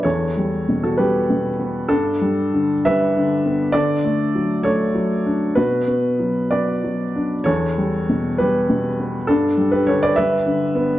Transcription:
<<
  \new Staff \with { instrumentName = "Upright piano" } { \time 6/8 \key e \dorian \tempo 4. = 65 <a' cis''>4~ <a' cis''>16 <fis' a'>16 <g' b'>4. | <d' a'>4. <b' e''>4. | <a' d''>4. <a' cis''>4. | <fis' b'>4. <b' d''>4. |
<a' cis''>4. <g' b'>4. | <d' a'>8. <g' b'>16 <a' cis''>16 <b' d''>16 <b' e''>4. | }
  \new Staff \with { instrumentName = "Upright piano" } { \clef bass \time 6/8 \key e \dorian e,8 g8 b,8 g8 b,8 b8 | g,8 g8 d8 g8 d8 b8 | d8 a8 fis8 a8 fis8 d'8 | b,8 b8 fis8 b8 fis8 d'8 |
e,8 g8 b,8 g8 b,8 b8 | g,8 g8 d8 g8 d8 b8 | }
>>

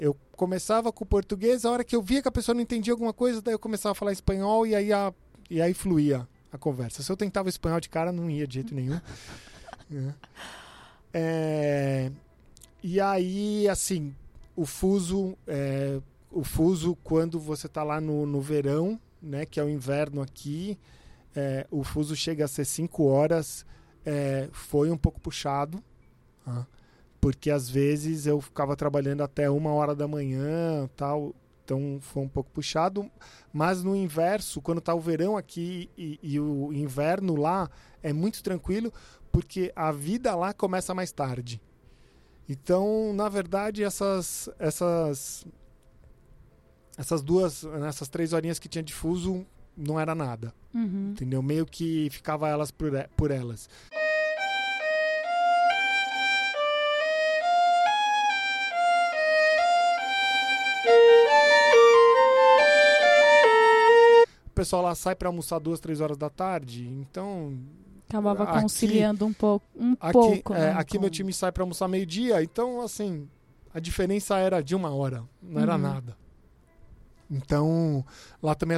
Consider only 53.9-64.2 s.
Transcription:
<<
  \new Staff \with { instrumentName = "Violin" } { \time 4/4 \key bes \mixolydian \tempo 4 = 69 ees''8 g''8 ees''8 f''8 g''8 g''8 d''8 ees''8 | f''8 aes''8 g''8 f''8 ees''8 f''8 g''4 | f''16 g''16 a''16 bes''16 d'''16 c'''16 bes''16 a''16 g''8 f''16 bes''4~ bes''16 | }
  \new Staff \with { instrumentName = "Violin" } { \time 4/4 \key bes \mixolydian r1 | r1 | bes'8 d''8 bes'8 c''8 d''8 d''8 a'8 bes'8 | }
>>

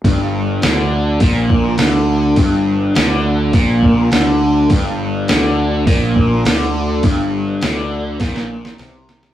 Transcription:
<<
  \new Staff \with { instrumentName = "Overdriven electric guitar" } { \clef bass \time 4/4 \key c \major \tempo 4 = 103 g,4 d4 bes,4 d4 | g,4 d4 bes,4 d4 | g,4 d4 bes,4 d4 | g,4 d4 bes,4 c4 | }
  \new Staff \with { instrumentName = "Fingered electric bass" } { \clef bass \time 4/4 \key c \major g,,4 d,4 bes,,4 d,4 | g,,4 d,4 bes,,4 d,4 | g,,4 d,4 bes,,4 d,4 | g,,4 d,4 bes,,4 c,4 | }
  \new DrumStaff \with { instrumentName = "Drums" } \drummode { \time 4/4 <hho bd>4 <hho sn>4 <hho bd>8 bd8 <hho sn>4 | <hho bd>4 <hho sn>4 <hho bd>8 bd8 <hho sn>4 | <hho bd>4 <hho sn>4 <hho bd>8 bd8 <hho sn>4 | <hho bd>4 <hho sn>4 <hho bd sn>16 sn8 sn16 <hho sn>8 sn16 sn16 | }
>>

